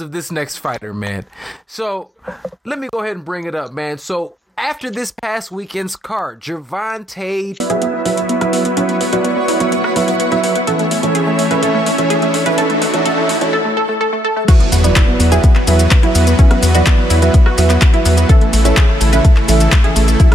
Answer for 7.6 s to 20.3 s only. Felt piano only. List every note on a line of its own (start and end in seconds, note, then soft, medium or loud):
7.70 7.82 F#3 medium
7.70 7.82 E4 medium
7.70 7.82 B4 medium
7.70 7.82 E5 medium
8.05 8.17 F#3 loud
8.05 8.17 E4 medium
8.05 8.17 B4 medium
8.05 8.17 E5 loud
8.41 8.60 F#3 medium
8.41 8.60 E4 medium
8.41 8.60 B4 medium
8.41 8.60 E5 medium
8.77 8.96 F#3 medium
8.77 8.96 E4 medium
8.77 8.96 B4 medium
8.77 8.96 E5 medium
9.13 9.57 F#3 medium
9.13 9.57 E4 medium
9.13 9.57 B4 medium
9.13 9.57 D5 medium
9.60 9.72 F#3 medium
9.60 9.72 E4 medium
9.60 9.72 B4 medium
9.60 9.72 E5 medium
9.96 10.08 F#3 medium
9.96 10.08 E4 medium
9.96 10.08 B4 medium
9.96 10.08 E5 loud
10.32 10.51 F#3 medium
10.32 10.51 E4 medium
10.32 10.51 B4 medium
10.32 10.51 E5 loud
10.67 10.86 E3 medium
10.67 10.86 C#4 medium
10.67 10.86 A4 medium
10.67 10.86 E5 medium
11.03 11.48 E3 medium
11.03 11.48 C#4 medium
11.03 11.48 A4 medium
11.03 11.48 C#5 medium
11.51 11.61 E3 medium
11.51 11.61 C#4 medium
11.51 11.61 A4 medium
11.51 11.61 E5 medium
11.63 11.82 E3 medium
11.63 11.82 C#4 medium
11.63 11.82 A4 medium
11.63 11.82 E5 medium
11.98 12.43 E3 medium
11.98 12.43 C#4 medium
11.98 12.43 A4 medium
11.98 12.43 C#5 medium
12.46 12.56 E3 medium
12.46 12.56 C#4 medium
12.46 12.56 A4 medium
12.46 12.56 E5 medium
12.58 12.77 E3 medium
12.58 12.77 C#4 medium
12.58 12.77 A4 medium
12.58 12.77 E5 medium
12.94 13.04 E3 medium
12.94 13.04 C#4 medium
12.94 13.04 A4 medium
12.94 13.04 C#5 medium
13.06 13.25 E3 medium
13.06 13.25 C#4 medium
13.06 13.25 A4 medium
13.06 13.25 E5 medium
13.41 13.51 E3 medium
13.41 13.51 C#4 medium
13.41 13.51 A4 medium
13.41 13.51 C#5 medium
14.48 14.67 F#3 medium
14.48 14.67 E4 medium
14.48 14.67 B4 medium
14.48 14.67 E5 medium
14.84 15.29 F#3 medium
14.84 15.29 E4 medium
14.84 15.29 B4 medium
14.84 15.29 D5 medium
15.32 15.44 F#3 medium
15.32 15.44 E4 medium
15.32 15.44 B4 medium
15.32 15.44 E5 loud
15.67 15.79 F#3 medium
15.67 15.79 E4 medium
15.67 15.79 B4 medium
15.67 15.79 E5 loud
16.03 16.22 F#3 medium
16.03 16.22 E4 medium
16.03 16.22 B4 medium
16.03 16.22 E5 loud
16.39 16.58 F#3 medium
16.39 16.58 E4 medium
16.39 16.58 B4 medium
16.39 16.58 E5 medium
16.75 17.19 F#3 medium
16.75 17.19 E4 medium
16.75 17.19 B4 medium
16.75 17.19 D5 medium
17.22 17.34 F#3 medium
17.22 17.34 E4 medium
17.22 17.34 B4 medium
17.22 17.34 E5 loud
17.58 17.70 F#3 medium
17.58 17.70 E4 medium
17.58 17.70 B4 medium
17.58 17.70 E5 loud
17.94 18.13 F#3 medium
17.94 18.13 E4 medium
17.94 18.13 B4 medium
17.94 18.13 E5 loud
18.29 18.48 E3 medium
18.29 18.48 C#4 medium
18.29 18.48 A4 medium
18.29 18.48 E5 medium
18.65 19.10 E3 medium
18.65 19.10 C#4 medium
18.65 19.10 A4 medium
18.65 19.10 C#5 medium
19.13 19.25 E3 medium
19.13 19.25 C#4 medium
19.13 19.25 A4 medium
19.13 19.25 E5 loud
19.48 19.60 E3 loud
19.48 19.60 C#4 medium
19.48 19.60 A4 medium
19.48 19.60 E5 loud
19.84 20.03 E3 medium
19.84 20.03 C#4 medium
19.84 20.03 A4 medium
19.84 20.03 E5 loud
20.20 20.34 F#3 medium
20.20 20.34 D4 medium
20.20 20.34 A4 medium
20.20 20.34 E5 medium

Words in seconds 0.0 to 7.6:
of this next fighter, man. So let me go ahead and bring it up, man. So after this past weekend's card, Gervonta